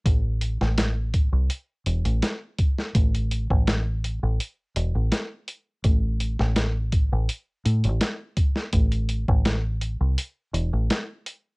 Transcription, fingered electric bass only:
\new Staff \with { instrumentName = "Fingered electric bass" } { \clef bass \time 4/4 \key a \minor \tempo 4 = 83 a,,8. a,,4 c,16 r8 e,,16 a,,16 r4 | a,,8. a,,4 a,,16 r8 e,,16 a,,16 r4 | a,,8. a,,4 a,,16 r8 a,16 a,,16 r4 | a,,8. a,,4 c,16 r8 e,,16 a,,16 r4 | }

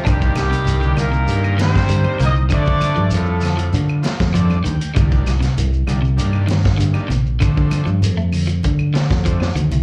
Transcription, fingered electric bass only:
\new Staff \with { instrumentName = "Fingered electric bass" } { \clef bass \time 4/4 \key c \dorian \tempo 4 = 98 c,8 c,16 r16 c,8 c,8 g,4 g,16 r16 c,8 | r16 d8 g,16 f,4 d8 r16 f,8. d,16 r16 | c,8 c,16 r16 c,8 c,8 g,4 g,16 r16 bes,,8 | r16 d8 g,16 f,4 d8 r16 f,8. d,16 c,16 | }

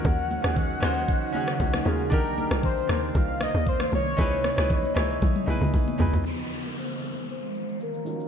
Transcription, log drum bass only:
\new Staff \with { instrumentName = "Log drum bass" } { \clef bass \time 4/4 \key ees \major \tempo 4 = 116 ees,8. ees,8. ees,8 r4 des,8 ees,8 | c,8. c,8. ees,8 c,8. ees,8. c,8 | des,8. des,8. des,8 ces,16 r16 c,16 des,16 ces,16 r16 des,16 des,16 | r1 | }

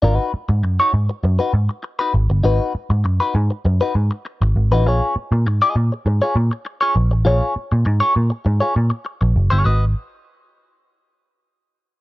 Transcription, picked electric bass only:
\new Staff \with { instrumentName = "Picked electric bass" } { \clef bass \time 4/4 \key gis \dorian \tempo 4 = 100 gis,,16 r8 gis,16 fis,16 r16 gis,16 r16 fis,16 r16 gis,16 r8. gis,,16 g,,16 | gis,,16 r8 gis,16 fis,16 r16 gis,16 r16 fis,16 r16 gis,16 r8 gis,,16 gis,,16 a,,16 | ais,,16 r8 ais,16 gis,16 r16 ais,16 r16 gis,16 r16 ais,16 r8. ais,,16 a,,16 | ais,,16 r8 ais,16 gis,16 r16 ais,16 r16 gis,16 r16 ais,16 r8 ais,,16 fis,,16 g,,16 |
gis,,8 r2. r8 | }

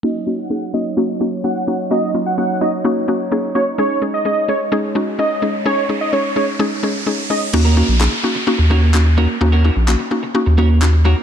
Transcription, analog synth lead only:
\new Staff \with { instrumentName = "Analog synth lead" } { \time 4/4 \key ees \minor \tempo 4 = 128 ees''8 r16 ges''16 ges''8 ees''16 r4 r16 ges''8. r16 | ees''8 r16 ges''16 ges''8 ees''16 r4. r16 des''16 r16 | des''8 r16 ees''16 ees''8 des''16 r4 r16 ees''8. r16 | des''8 r16 ees''16 des''8 des''16 r4. r16 ees''16 r16 |
r1 | r1 | }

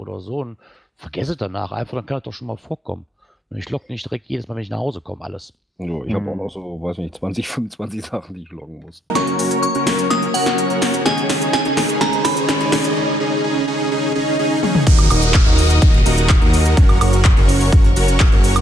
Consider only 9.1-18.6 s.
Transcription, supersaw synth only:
\new Staff \with { instrumentName = "Supersaw synth" } { \time 4/4 \key ees \minor \tempo 4 = 126 <des' ges' bes'>8 <des' ges' bes'>8 r16 <des' ges' bes'>8. <des' ges' bes'>16 r16 <des' ges' bes'>8. <des' ges' bes'>8. | <des' ees' aes'>8 <des' ees' aes'>8 r16 <des' ees' aes'>8. <des' ees' aes'>8 <des' ees' aes'>8 r16 <des' ees' aes'>8. | <des' ees' aes'>8 <des' ees' aes'>8 <des' ees' aes'>8 <des' ees' aes'>8 <des' ees' aes'>8 <des' ees' aes'>8 <des' ees' aes'>8 <des' ees' aes'>8 | <ges' bes'>8 <ees' ges' bes'>8 r16 <ees' ges' bes'>8. <ees' ges' bes'>16 r16 <ees' ges' bes'>8. <ees' ges' bes'>8. |
<des' ges' bes'>8 <des' ges' bes'>8 r16 <des' ges' bes'>8. <des' ges'>16 r16 <des' ges' bes'>8. <des' ges' bes'>8. | }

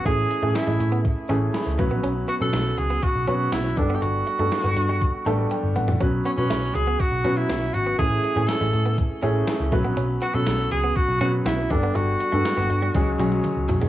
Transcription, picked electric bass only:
\new Staff \with { instrumentName = "Picked electric bass" } { \clef bass \time 4/4 \key b \dorian \tempo 4 = 121 a,,8 r16 a,16 r16 a,,16 a,8. r16 a,,8 r16 cis,16 b,,16 ais,,16 | b,,8 r16 b,16 b,,8 cis,8 r16 b,,16 b,8 b,,8 g,,8 | g,,8 r16 g,16 r16 g,,16 g,8. r16 a,,8 r16 g,,16 a,,16 ais,,16 | b,,8 r16 b,16 b,,8 cis,8 r16 b,,16 b,8 b,,8 gis,,8 |
a,,8 r16 a,16 r16 a,,16 a,8. r16 a,,8 r16 cis,16 b,,16 ais,,16 | b,,8 r16 b,16 b,,8 cis,8 r16 b,,16 b,8 b,,8 g,,8 | g,,8 r16 g,16 r16 g,,16 g,8 cis,8 b,,8 r16 cis,16 b,,16 bis,,16 | }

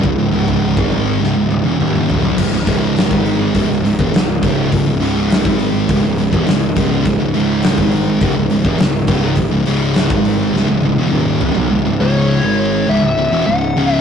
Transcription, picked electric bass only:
\new Staff \with { instrumentName = "Picked electric bass" } { \clef bass \time 4/4 \key cis \minor \tempo 4 = 103 cis,,16 cis,,16 cis,,8. gis,,8. cis,,16 cis,,16 cis,,16 e,,16 dis,,8 e,,16 b,,16 | cis,,16 cis,,16 cis,,8. gis,,8. cis,,16 cis,,16 cis,,16 e,,16 cis,,8 cis,,8 | cis,,16 cis,,16 cis,,8. gis,,8. cis,,16 cis,,16 cis,,16 e,,16 cis,,8 cis,,8 | cis,,16 cis,,16 cis,,8. gis,,8. cis,,16 cis,,16 cis,,16 e,,16 cis,,8 cis,,8 |
cis,,16 cis,,16 cis,,8. gis,,8. cis,,16 cis,,16 cis,,16 e,,16 dis,,8 e,,16 b,,16 | cis,,16 cis,,16 cis,,8. gis,,8. cis,,16 cis,,16 cis,,16 e,,16 cis,,8 cis,,8 | }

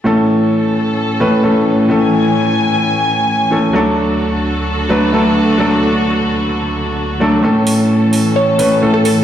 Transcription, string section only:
\new Staff \with { instrumentName = "String section" } { \time 4/4 \key a \major \tempo 4 = 130 << { a'1 | gis''1 | a'1~ | a'1 |
a'1 | } \\ { <a, e cis'>1~ | <a, e cis'>1 | <d, d fis'>1~ | <d, d fis'>1 |
<a, e cis'>1 | } >> }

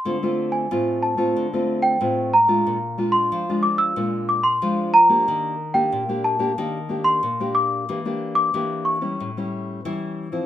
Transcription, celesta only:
\new Staff \with { instrumentName = "Celesta" } { \time 4/4 \key d \minor \tempo 4 = 92 c'''8. gis''8. a''4~ a''16 g''8. bes''8~ | bes''8. c'''8. d'''16 e'''8. d'''16 c'''8. bes''8~ | bes''8. g''8. a''4~ a''16 c'''8. d'''8~ | d'''8. d'''8. cis'''2 r8 | }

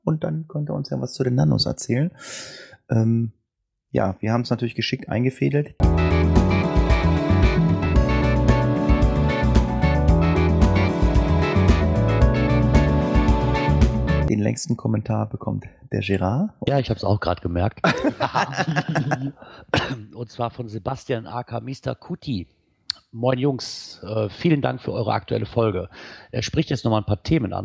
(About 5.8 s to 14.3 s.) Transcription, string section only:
\new Staff \with { instrumentName = "String section" } { \clef bass \time 4/4 \key b \dorian \tempo 4 = 113 <d fis gis e'>1 | <d a b d'>1 | <d fis gis e'>1 | <d a b d'>1 | }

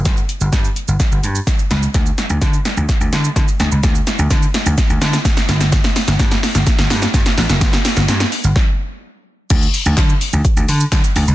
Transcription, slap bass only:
\new Staff \with { instrumentName = "Slap bass" } { \clef bass \time 4/4 \key g \lydian \tempo 4 = 127 g,,8 r16 g,,16 g,8 r16 g,,16 r16 g,,16 g,8 r8 cis,8 | d,8 r16 d,16 d8 r16 d,16 r16 d,16 d8 d16 r16 d,16 cis,16 | d,8 r16 d,16 d8 r16 d,16 r16 d,16 d8 r8 g,,8~ | g,,8 r16 g,,16 g,8 r16 g,,16 r16 g,,16 g,8 g,16 r16 a,,16 fis,,16 |
g,,8 r16 g,,16 g,8 r16 g,,16 r2 | d,8 r16 d,16 d8 r16 d,16 r16 d,16 d8 d16 r16 d,16 cis,16 | }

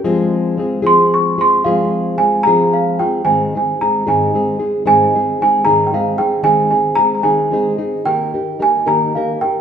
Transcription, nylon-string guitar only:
\new Staff \with { instrumentName = "Nylon-string guitar" } { \time 6/8 \key f \minor \tempo 4. = 75 <f aes c' f' aes'>4 <aes c' f' aes'>8 <f aes c' f' aes'>4 <c' f' aes'>8 | <f aes c' f' aes'>4 <aes c' f' aes'>8 <f aes c' f' aes'>4 <c' f' aes'>8 | \key aes \major <aes, ees aes c' ees' aes'>8 <aes c' ees' aes'>8 <aes c' ees' aes'>8 <aes, ees aes c' ees' aes'>8 <aes c' ees' aes'>8 <aes c' ees' aes'>8 | <aes, ees aes c' ees' aes'>8 <aes c' ees' aes'>8 <aes c' ees' aes'>8 <aes, ees aes c' ees' aes'>8 <aes c' ees' aes'>8 <aes c' ees' aes'>8 |
<ees aes c' ees' aes'>8 <c' ees' aes'>8 <aes c' ees' aes'>8 <ees aes c' ees' aes'>8 <aes c' ees' aes'>8 <c' ees' aes'>8 | <ees bes ees' g' bes'>8 <ees' g' bes'>8 <bes ees' g' bes'>8 <ees bes ees' g' bes'>8 <bes ees' g' bes'>8 <ees' g' bes'>8 | }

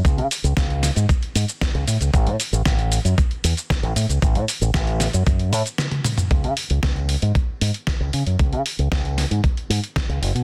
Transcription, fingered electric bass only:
\new Staff \with { instrumentName = "Fingered electric bass" } { \clef bass \time 4/4 \key cis \minor \tempo 4 = 115 cis,16 cis16 r16 cis,16 cis,8 r16 gis,16 r8 gis,16 r8 cis,16 a,16 cis,16 | a,,16 a,16 r16 a,,16 a,,8 r16 fis,16 r8 e,16 r8 a,,16 a,16 cis,16 | a,,16 a,16 r16 a,,16 a,,8 r16 fis,16 fis,8 a,16 r4 r16 | cis,16 cis16 r16 cis,16 r8. gis,16 r8 gis,16 r8 cis,16 cis16 fis,16 |
cis,16 cis16 r16 cis,16 r8. gis,16 r8 gis,16 r8 cis,16 fis,,16 b,16 | }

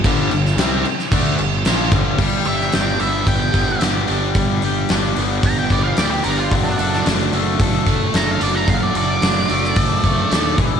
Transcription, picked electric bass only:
\new Staff \with { instrumentName = "Picked electric bass" } { \clef bass \time 4/4 \key c \major \tempo 4 = 111 g,,8 g,,8 c,8 r8 d,8 g,,8 bes,,8 g,,8 | \key g \major g,,8 g,,8 g,,8 g,,8 g,,8 g,,8 g,,8 g,,8 | g,,8 g,,8 g,,8 g,,8 g,,8 g,,8 d,8 g,,8 | fis,,8 fis,,8 fis,,8 fis,,8 fis,,8 fis,,8 fis,,8 fis,,8 |
fis,,8 fis,,8 fis,,8 fis,,8 fis,,8 fis,,8 ees,8 e,,8 | }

